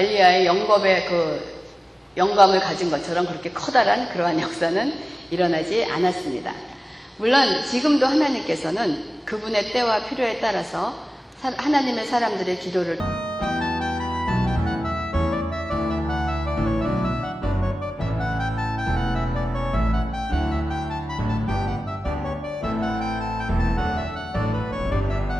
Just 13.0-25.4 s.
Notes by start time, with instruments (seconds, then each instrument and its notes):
Already playing: bandoneon D#5
13.39 grand piano E2 E3 G3 B3 F#4, upright bass E2, bandoneon G3 E4 F#4 G5
13.61 bandoneon A5
13.81 bandoneon G5
14.00 bandoneon B5
14.27 grand piano B1 B2 E3 G3 B3 F#4, upright bass B1, bandoneon G3 E4 F#4 A5
14.46 bandoneon G5
14.55 grand piano E2 C#3 E3 A3 E4, upright bass E2, bandoneon C#4 E4 A4
14.66 bandoneon F#5
14.84 bandoneon E5
15.12 grand piano E2 C#3 E3 A3 E4, upright bass E2, bandoneon C#4 E4 A4 C#5
15.32 bandoneon D5
15.52 bandoneon E5
15.69 grand piano D2 D3 E3 A3, upright bass D2, bandoneon D4 E4 A4 D5
15.73 grand piano E4
15.90 bandoneon E5
16.09 bandoneon F#5
16.28 bandoneon E5
16.46 bandoneon D5
16.56 grand piano A1 A2 D3 E3 A3 E4, upright bass A1, bandoneon D4 E4 A4
16.65 bandoneon C#5
16.81 grand piano D3, bandoneon D4 D5 E5
16.85 grand piano B1 B2 F#3 B3 F#4, upright bass B1, bandoneon F#4 B4
17.04 bandoneon E5
17.23 bandoneon F#5
17.41 grand piano F#1 F#2 D3 F#3 B3 F#4, upright bass F#1, bandoneon D4 F#4 B4 D5
17.62 bandoneon C#5
17.81 bandoneon D5
17.97 grand piano A1 A2 C#3 E3 A3, upright bass A1, bandoneon C#4 E4 A4 E5
18.01 grand piano E4
18.20 bandoneon F#5
18.39 bandoneon G5
18.58 bandoneon A5
18.78 bandoneon G5
18.85 upright bass E1, grand piano E1 E2 C#3 E3 A3 E4, bandoneon C#4 E4 A4
18.96 bandoneon F#5
19.15 bandoneon E5
19.35 bandoneon D5
19.55 bandoneon C#5
19.73 grand piano A1 A2 C#3 E3 A3 E4, upright bass A1, bandoneon C#4 E4 A4 E5
19.93 bandoneon F#5
20.13 bandoneon G5
20.29 grand piano D2 D3 F#3 A3 E4, upright bass D2, bandoneon D4 E4 F#4 F#5
20.51 bandoneon E5
20.70 bandoneon G5
20.90 bandoneon A5
21.09 bandoneon B5
21.18 upright bass A1, grand piano A1 A2 D3 F#3 A3 E4, bandoneon D4 E4 F#4
21.29 bandoneon A5
21.47 upright bass G1, grand piano G1 G2 D3 G3 B3 G4, bandoneon B3 D4 G4 G5
21.67 bandoneon F#5
21.87 bandoneon E5
22.05 grand piano D2 D3 G3 B3 G4, upright bass D2, bandoneon B3 D4 G4 D5
22.24 bandoneon C#5
22.43 bandoneon D5
22.61 grand piano A1 A2 E3 A3 C4, upright bass A1, bandoneon C4 E4 A4 E5
22.65 grand piano A4
22.82 bandoneon F#5
23.01 bandoneon G5
23.20 bandoneon A5
23.40 bandoneon G5
23.48 grand piano E1 E2 E3 A3 C4 A4, upright bass E1, bandoneon C4 E4 A4
23.59 bandoneon A5
23.77 grand piano D2 D3 F#3 A3 D4 A4, upright bass D2, bandoneon D4 F#4 A4 F#5
23.97 bandoneon E5
24.16 bandoneon F#5
24.34 grand piano A1 A2 F#3 A3 D4 A4, upright bass A1, bandoneon D4 F#4 A4 D5
24.53 bandoneon B4
24.71 upright bass E1, grand piano E2, bandoneon C#5
24.78 upright bass F1, grand piano F2
24.84 upright bass F#1, grand piano F#2
24.90 upright bass G1, grand piano G1 G2 D3 G3 B3, bandoneon D4 G4 B4 D5
24.94 grand piano G4
25.10 bandoneon E5
25.29 bandoneon F#5